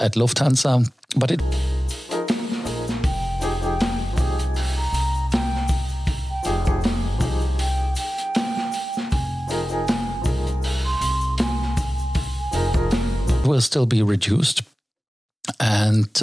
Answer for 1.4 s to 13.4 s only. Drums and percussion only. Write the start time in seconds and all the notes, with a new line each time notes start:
1.51 open hi-hat, shaker
1.89 open hi-hat, shaker
2.11 closed hi-hat, shaker
2.27 snare, open hi-hat, shaker
2.49 snare, triangle
2.65 open hi-hat, shaker
2.87 snare, shaker
3.04 kick, open hi-hat, shaker
3.41 open hi-hat, shaker
3.62 shaker
3.80 snare, open hi-hat, shaker
4.17 kick, open hi-hat, shaker
4.39 closed hi-hat, shaker
4.54 open hi-hat, shaker
4.93 open hi-hat, shaker
5.15 shaker
5.30 snare, open hi-hat, shaker
5.55 snare
5.68 kick, open hi-hat, shaker
5.89 shaker
6.06 kick, open hi-hat, shaker
6.43 open hi-hat, shaker
6.65 kick, triangle, shaker
6.81 open hi-hat, shaker
6.85 snare
7.20 kick, open hi-hat, shaker
7.41 shaker
7.58 open hi-hat, shaker
7.95 open hi-hat, shaker
8.17 closed hi-hat, shaker
8.34 snare, open hi-hat, shaker
8.55 snare, triangle
8.72 open hi-hat, shaker
8.93 shaker
8.97 snare
9.10 kick, open hi-hat, shaker
9.48 open hi-hat, shaker
9.69 shaker
9.87 snare, open hi-hat, shaker
10.24 kick, open hi-hat, shaker
10.47 closed hi-hat, shaker
10.62 open hi-hat, shaker
11.01 open hi-hat, shaker
11.21 shaker
11.38 snare, open hi-hat, shaker
11.62 snare
11.77 kick, open hi-hat, shaker
11.98 shaker
12.14 kick, open hi-hat, shaker
12.52 open hi-hat, shaker
12.73 kick, triangle, shaker
12.90 snare, open hi-hat, shaker
13.28 kick, open hi-hat, shaker